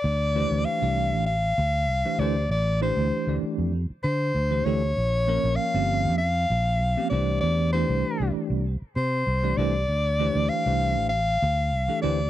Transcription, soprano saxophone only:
\new Staff \with { instrumentName = "Soprano saxophone" } { \time 4/4 \key d \minor \tempo 4 = 98 d''4 f''4 f''4. d''8 | d''8 c''4 r4 c''4 des''8~ | des''4 f''4 f''4. d''8 | d''8 c''4 r4 c''4 d''8~ |
d''4 f''4 f''4. d''8 | }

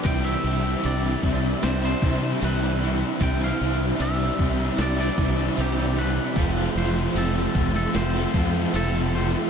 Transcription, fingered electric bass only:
\new Staff \with { instrumentName = "Fingered electric bass" } { \clef bass \time 4/4 \key c \major \tempo 4 = 76 c,8 c,8 c,8 c,8 c,8 c8 c,4 | c,8 c,8 c,8 c,8 c,8 c,8 c,4 | f,,8 f,,8 f,,8 f,,8 f,,8 f,8 f,,4 | }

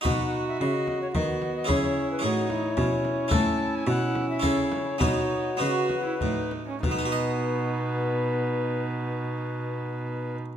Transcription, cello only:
\new Staff \with { instrumentName = "Cello" } { \clef bass \time 3/4 \key b \mixolydian \tempo 4 = 102 b,4 cis4 dis4 | cis4 a,4 b,4 | a,4 b,4 cis4 | b,4 cis4 a,4 |
b,2.~ | b,2. | }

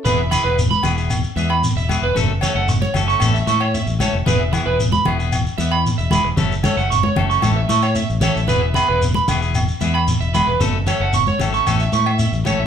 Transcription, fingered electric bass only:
\new Staff \with { instrumentName = "Fingered electric bass" } { \clef bass \time 4/4 \key e \major \tempo 4 = 114 e,,8. e,,8. e,,4 e,8. e,,8 e,,16 | fis,,8. fis,,8. fis,,8 a,,8 a,8. a,,8 f,,16 | e,,8. e,,8. e,,4 e,8. e,,8 e,,16 | fis,,8. fis,,8. fis,,8 a,,8 a,8. a,,8 a,,16 |
e,,8. e,,8. e,,4 e,8. e,,8 e,,16 | fis,,8. fis,,8. gis,,8 a,,8 a,8. a,,8 a,,16 | }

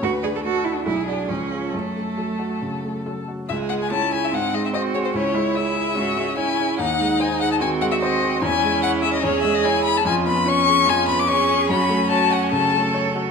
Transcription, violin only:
\new Staff \with { instrumentName = "Violin" } { \time 4/4 \key fis \minor \tempo 4 = 146 b'4 a'4 gis'4 gis'4 | a'2.~ a'8 r8 | \key cis \minor e''8 fis''16 gis''16 a''8 gis''16 e''16 fis''8 dis''16 e''16 dis''8 cis''16 bis'16 | cis''4 e''2 gis''4 |
fis''4 gis''8 fis''16 a''16 gis''8 fis''16 e''16 dis''4 | gis''4 fis''8 e''16 dis''16 cis''8 e''16 dis''16 gis''8 b''16 a''16 | \key fis \minor gis''8 b''8 cis'''4 gis''8 b''16 d'''16 cis'''4 | b''4 a''8 fis''16 gis''16 a''4 r4 | }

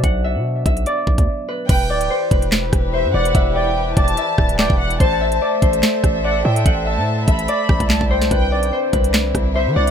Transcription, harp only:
\new Staff \with { instrumentName = "Harp" } { \time 4/4 \key e \minor \tempo 4 = 145 fis''8 e''4 e''8 d''4. b'8 | b'8 d''8 c''8 b'4. c''8 d''8 | e''8 d''4 d''8 e''4 d''4 | c''8 e''8 d''8 c''4. d''8 e''8 |
fis''8 e''4 e''8 d''4. c''8 | b'8 d''8 c''8 b'4. c''8 d''8 | }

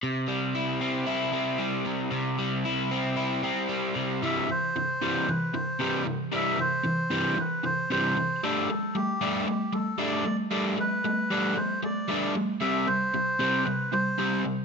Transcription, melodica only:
\new Staff \with { instrumentName = "Melodica" } { \time 4/4 \key c \major \tempo 4 = 114 r1 | r1 | e''8 c''4. b'8 c''4 r8 | e''8 c''4. b'8 c''8 c''4 |
a'4 g'4 g'8 a'8 d''8. r16 | d''8 b'4. c''8 d''4 r8 | e''8 c''4. b'8 c''4 r8 | }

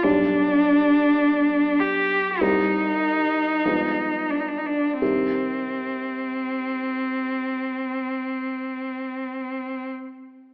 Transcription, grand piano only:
\new Staff \with { instrumentName = "Grand piano" } { \clef bass \time 4/4 \key c \minor \tempo 4 = 44 <b,, g d'>2 <c, g c'>4 <g, f aes b>4 | <c ees g c'>1 | }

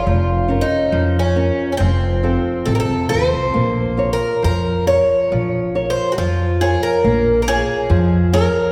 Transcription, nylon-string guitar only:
\new Staff \with { instrumentName = "Nylon-string guitar" } { \time 2/4 \key bes \minor \tempo 4 = 69 f8 <des' f' bes'>8 f8 <des' f' bes'>8 | f8 <c' f' a'>8 c8 <c' f' a'>8 | bes8 <f' bes' des''>8 f8 <f' bes' des''>8 | f8 <f' bes' des''>8 f8 <f' bes' des''>8 |
bes8 <f' bes' des''>8 f8 <f' bes' des''>8 | }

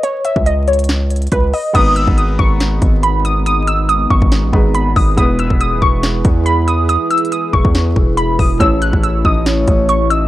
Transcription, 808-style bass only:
\new Staff \with { instrumentName = "808-style bass" } { \clef bass \time 4/4 \key gis \phrygian \tempo 4 = 140 r8. cis,2~ cis,16 cis,8 r8 | gis,,8. gis,,8. gis,,4 gis,,4.~ | gis,,4. gis,,16 gis,,8 a,,16 gis,,4 gis,,8 | e,,8. e,,8 dis,,16 e,,4 e,4.~ |
e,16 r4 r16 e,,16 e,8. e,,4 e,,8 | a,,8. a,,8. a,,4 a,,4. | }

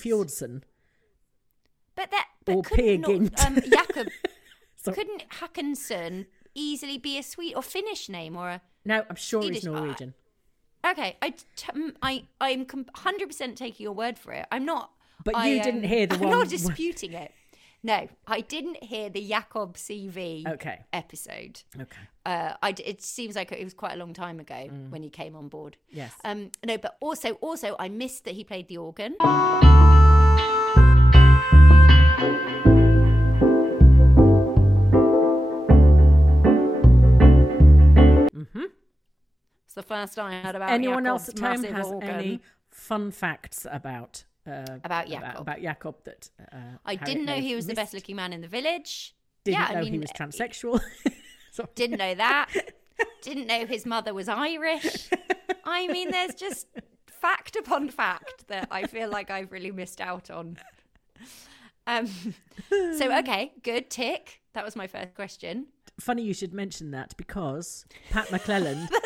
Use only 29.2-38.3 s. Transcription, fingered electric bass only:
\new Staff \with { instrumentName = "Fingered electric bass" } { \clef bass \time 4/4 \key a \dorian \tempo 4 = 79 r8 d,4 r8 b,,8 c,16 r16 d,8. r16 | r8 a,,4 r8 c,8 g,,16 r16 g,,8 r8 | r8 d,4 r8 b,,8 c,16 r16 d,8. r16 | }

